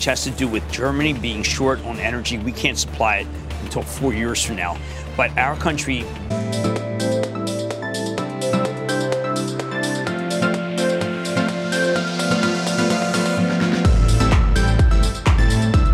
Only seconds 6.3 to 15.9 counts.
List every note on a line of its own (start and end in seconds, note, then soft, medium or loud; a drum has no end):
6.30 6.62 A1 medium
6.30 6.61 A2 medium
6.30 6.61 G3 medium
6.30 6.61 A3 medium
6.30 6.61 C4 medium
6.30 6.62 C4 medium
6.30 6.61 E4 medium
6.30 6.62 E4 medium
6.30 6.61 A4 medium
6.30 6.61 E5 medium
6.30 6.61 E6 medium
6.30 riser medium
6.41 closed hi-hat soft
6.52 6.72 D5 medium
6.52 open hi-hat loud
6.52 tambourine medium
6.63 6.97 A1 medium
6.63 8.14 A2 medium
6.63 8.15 G3 medium
6.63 6.97 G3 medium
6.63 8.15 A3 medium
6.63 6.97 C4 medium
6.63 8.15 C4 medium
6.63 6.97 E4 medium
6.63 8.16 E4 loud
6.63 6.97 A4 medium
6.63 6.97 E5 medium
6.63 6.97 E6 medium
6.63 closed hi-hat soft
6.63 tambourine soft
6.76 6.96 D5 medium
6.76 kick loud
6.76 closed hi-hat medium
6.76 tambourine soft
7.00 7.33 A1 medium
7.00 7.32 G3 medium
7.00 7.32 C4 medium
7.00 7.32 E4 medium
7.00 7.32 A4 medium
7.00 7.19 C5 medium
7.00 7.32 G5 medium
7.00 7.32 G6 medium
7.00 open hi-hat loud
7.00 tambourine medium
7.12 closed hi-hat medium
7.12 tambourine soft
7.23 kick loud
7.23 closed hi-hat medium
7.23 tambourine soft
7.35 7.49 A1 medium
7.35 7.51 G3 medium
7.35 7.51 C4 medium
7.35 7.51 E4 medium
7.35 7.51 A4 medium
7.35 7.51 E5 medium
7.35 7.51 E6 medium
7.47 7.66 D5 medium
7.47 open hi-hat loud
7.47 tambourine medium
7.59 closed hi-hat medium
7.59 tambourine soft
7.71 kick loud
7.71 closed hi-hat medium
7.71 tambourine soft
7.82 8.15 A1 medium
7.82 8.15 G3 medium
7.82 8.15 C4 medium
7.82 8.15 E4 medium
7.82 8.15 A4 medium
7.82 8.15 A5 loud
7.82 8.15 A6 loud
7.94 open hi-hat loud
7.94 tambourine medium
8.06 closed hi-hat medium
8.06 tambourine soft
8.17 8.51 C2 loud
8.17 8.50 C3 medium
8.17 8.50 G3 medium
8.17 8.50 C4 medium
8.17 8.50 D4 medium
8.17 8.51 D4 medium
8.17 8.50 E4 medium
8.17 8.51 E4 medium
8.17 8.50 C5 medium
8.17 8.50 E5 medium
8.17 8.50 E6 medium
8.17 kick loud
8.17 closed hi-hat medium
8.17 tambourine soft
8.30 closed hi-hat soft
8.41 8.61 C5 medium
8.41 open hi-hat loud
8.41 tambourine medium
8.52 8.86 C2 loud
8.52 10.03 C3 medium
8.52 10.04 G3 medium
8.52 8.86 G3 medium
8.52 10.04 C4 medium
8.52 8.86 D4 medium
8.52 10.04 D4 medium
8.52 8.86 E4 medium
8.52 10.05 E4 loud
8.52 8.86 C5 medium
8.52 8.86 E5 medium
8.52 8.86 E6 medium
8.52 closed hi-hat soft
8.52 tambourine soft
8.65 8.73 A4 medium
8.65 kick loud
8.65 closed hi-hat medium
8.65 tambourine soft
8.77 8.84 A4 medium
8.77 closed hi-hat soft
8.89 9.22 C2 loud
8.89 9.21 G3 medium
8.89 9.21 D4 medium
8.89 9.21 E4 medium
8.89 9.21 C5 medium
8.89 9.24 C5 medium
8.89 9.21 G5 medium
8.89 9.21 G6 medium
8.89 open hi-hat loud
8.89 tambourine medium
9.00 closed hi-hat medium
9.00 tambourine soft
9.12 kick loud
9.12 closed hi-hat medium
9.12 tambourine soft
9.24 9.38 C2 medium
9.24 9.40 G3 medium
9.24 9.40 D4 medium
9.24 9.40 E4 medium
9.24 9.40 C5 medium
9.24 9.40 E5 medium
9.24 9.40 E6 medium
9.36 open hi-hat loud
9.36 tambourine medium
9.48 closed hi-hat medium
9.48 tambourine soft
9.60 kick loud
9.60 closed hi-hat medium
9.60 tambourine soft
9.71 10.04 C2 medium
9.71 10.04 G3 loud
9.71 10.04 D4 medium
9.71 10.04 E4 medium
9.71 10.04 C5 medium
9.71 10.04 A5 loud
9.71 10.04 A6 loud
9.83 open hi-hat loud
9.83 tambourine medium
9.95 closed hi-hat medium
9.95 tambourine soft
10.06 10.40 F1 medium
10.06 10.39 F3 medium
10.06 10.39 A3 medium
10.06 10.39 C4 medium
10.06 10.39 F4 medium
10.06 10.40 F4 medium
10.06 10.39 C5 medium
10.06 10.39 F5 medium
10.06 10.39 F6 medium
10.06 kick loud
10.06 closed hi-hat medium
10.06 tambourine soft
10.19 closed hi-hat soft
10.30 10.50 D5 medium
10.30 open hi-hat loud
10.30 tambourine medium
10.41 10.75 F1 loud
10.41 10.99 F3 medium
10.41 10.99 A3 medium
10.41 10.75 A3 medium
10.41 10.75 C4 medium
10.41 11.00 C4 medium
10.41 10.75 F4 medium
10.41 11.00 F4 medium
10.41 10.75 C5 medium
10.41 10.75 F5 medium
10.41 10.75 F6 medium
10.41 closed hi-hat soft
10.41 tambourine soft
10.54 10.73 D5 medium
10.54 kick loud
10.54 closed hi-hat medium
10.54 tambourine soft
10.78 10.99 F1 loud
10.78 10.99 A3 medium
10.78 10.99 C4 medium
10.78 10.99 F4 medium
10.78 10.99 C5 medium
10.78 10.97 C5 medium
10.78 10.99 G5 medium
10.78 10.99 G6 medium
10.78 open hi-hat loud
10.78 tambourine medium
10.90 closed hi-hat medium
10.90 tambourine soft
11.01 11.34 F1 loud
11.01 11.34 F3 medium
11.01 11.34 A3 medium
11.01 11.34 C4 medium
11.01 11.34 F4 medium
11.01 11.34 C5 medium
11.01 11.34 F5 medium
11.01 11.34 F6 medium
11.01 kick loud
11.01 closed hi-hat medium
11.01 tambourine soft
11.25 11.44 D5 medium
11.25 open hi-hat loud
11.25 tambourine medium
11.35 11.70 F1 loud
11.35 11.93 F3 medium
11.35 11.94 A3 medium
11.35 11.69 A3 medium
11.35 11.69 C4 medium
11.35 11.94 C4 medium
11.35 11.69 F4 medium
11.35 11.94 F4 medium
11.35 11.69 C5 medium
11.35 11.69 F5 medium
11.35 11.69 F6 medium
11.35 closed hi-hat soft
11.35 tambourine soft
11.49 11.68 D5 medium
11.49 kick loud
11.49 closed hi-hat medium
11.49 tambourine soft
11.72 11.93 F1 loud
11.72 11.94 A3 medium
11.72 11.94 C4 medium
11.72 11.94 F4 medium
11.72 11.94 C5 medium
11.72 11.92 C5 medium
11.72 11.94 G5 medium
11.72 11.94 G6 medium
11.72 open hi-hat loud
11.72 tambourine medium
11.84 closed hi-hat soft
11.84 tambourine soft
11.95 12.29 G1 loud
11.95 12.28 F3 medium
11.95 12.28 A3 medium
11.95 12.28 B3 medium
11.95 12.28 F4 medium
11.95 12.29 F4 medium
11.95 12.28 B4 medium
11.95 12.28 F5 medium
11.95 12.28 F6 medium
11.95 kick loud
11.95 closed hi-hat medium
11.95 tambourine soft
12.08 closed hi-hat soft
12.19 12.39 D5 medium
12.19 kick loud
12.19 open hi-hat loud
12.19 tambourine medium
12.30 12.41 G1 loud
12.30 12.41 F3 medium
12.30 12.41 A3 medium
12.30 12.41 B3 medium
12.30 12.41 F4 medium
12.30 12.42 F4 loud
12.30 12.41 B4 medium
12.30 12.41 F5 medium
12.30 12.41 F6 medium
12.30 closed hi-hat soft
12.30 tambourine soft
12.42 12.76 G1 loud
12.42 12.75 F3 medium
12.42 12.76 A3 medium
12.42 12.76 B3 medium
12.42 12.76 F4 medium
12.42 12.76 F4 loud
12.42 12.76 B4 medium
12.42 12.76 F5 medium
12.42 12.76 F6 medium
12.42 kick loud
12.42 closed hi-hat medium
12.42 tambourine soft
12.55 closed hi-hat soft
12.67 12.86 D5 medium
12.67 kick loud
12.67 open hi-hat loud
12.67 tambourine medium
12.77 12.88 G1 loud
12.77 12.88 F3 medium
12.77 12.88 A3 medium
12.77 12.88 B3 medium
12.77 12.89 B3 medium
12.77 12.88 F4 medium
12.77 12.89 F4 loud
12.77 12.88 B4 medium
12.77 12.88 F5 medium
12.77 12.88 F6 medium
12.77 closed hi-hat soft
12.77 tambourine soft
12.90 13.12 G1 loud
12.90 13.12 F3 medium
12.90 13.12 A3 medium
12.90 13.12 B3 medium
12.90 13.12 F4 medium
12.90 13.12 F4 loud
12.90 13.12 B4 medium
12.90 13.12 F5 medium
12.90 13.12 F6 medium
12.90 kick loud
12.90 closed hi-hat medium
12.90 tambourine soft
13.02 kick medium
13.13 13.35 G1 loud
13.13 13.35 F3 medium
13.13 13.36 A3 medium
13.13 13.36 B3 medium
13.13 13.36 F4 medium
13.13 13.36 F4 loud
13.13 13.36 B4 medium
13.13 13.36 F5 medium
13.13 13.36 F6 medium
13.13 kick loud
13.13 open hi-hat loud
13.13 tambourine medium
13.26 kick medium
13.26 closed hi-hat medium
13.26 tambourine soft
13.37 13.59 F3 medium
13.37 13.59 A3 medium
13.37 13.59 B3 medium
13.37 13.60 F4 loud
13.49 snare medium
13.60 13.83 F3 medium
13.60 13.83 A3 medium
13.60 13.83 B3 medium
13.60 13.83 F4 loud
13.60 snare medium
13.73 snare medium
13.85 14.18 A1 medium
13.85 14.17 G3 medium
13.85 14.17 C4 medium
13.85 14.17 E4 medium
13.85 14.17 A4 medium
13.85 14.17 E5 medium
13.85 14.17 E6 medium
13.85 kick loud
13.85 closed hi-hat medium
13.85 crash loud
13.85 tambourine soft
13.85 impact medium
13.97 closed hi-hat soft
14.08 open hi-hat loud
14.08 tambourine medium
14.20 14.53 A1 loud
14.20 14.53 G3 medium
14.20 14.53 C4 medium
14.20 14.53 E4 medium
14.20 14.53 A4 medium
14.20 14.53 E5 medium
14.20 14.53 E6 medium
14.20 closed hi-hat medium
14.20 tambourine soft
14.32 kick loud
14.32 clap loud
14.32 closed hi-hat medium
14.32 tambourine soft
14.56 14.89 A1 loud
14.56 14.88 G3 medium
14.56 14.88 C4 medium
14.56 14.88 E4 medium
14.56 14.88 A4 medium
14.56 14.88 G5 medium
14.56 14.88 G6 medium
14.56 open hi-hat loud
14.56 tambourine medium
14.67 closed hi-hat medium
14.67 tambourine soft
14.79 kick loud
14.79 closed hi-hat medium
14.79 tambourine soft
14.91 15.05 A1 loud
14.91 15.07 G3 medium
14.91 15.07 C4 medium
14.91 15.07 E4 medium
14.91 15.07 A4 medium
14.91 15.07 E5 medium
14.91 15.07 E6 medium
15.03 open hi-hat loud
15.03 tambourine medium
15.15 closed hi-hat medium
15.15 tambourine soft
15.26 kick loud
15.26 clap loud
15.26 closed hi-hat medium
15.26 tambourine soft
15.38 15.71 A2 loud
15.38 15.71 G3 loud
15.38 15.71 C4 medium
15.38 15.71 E4 medium
15.38 15.71 A4 medium
15.38 15.71 A5 loud
15.38 15.71 A6 loud
15.50 open hi-hat loud
15.50 tambourine medium
15.62 closed hi-hat medium
15.62 tambourine soft
15.74 15.94 C2 loud
15.74 15.94 G3 medium
15.74 15.94 D4 medium
15.74 15.94 E4 medium
15.74 15.94 C5 medium
15.74 15.94 E5 medium
15.74 15.94 E6 medium
15.74 kick loud
15.74 closed hi-hat medium
15.74 tambourine soft
15.86 closed hi-hat soft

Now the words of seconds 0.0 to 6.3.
has to do with Germany being short on energy. We can't supply it until four years from now. But our country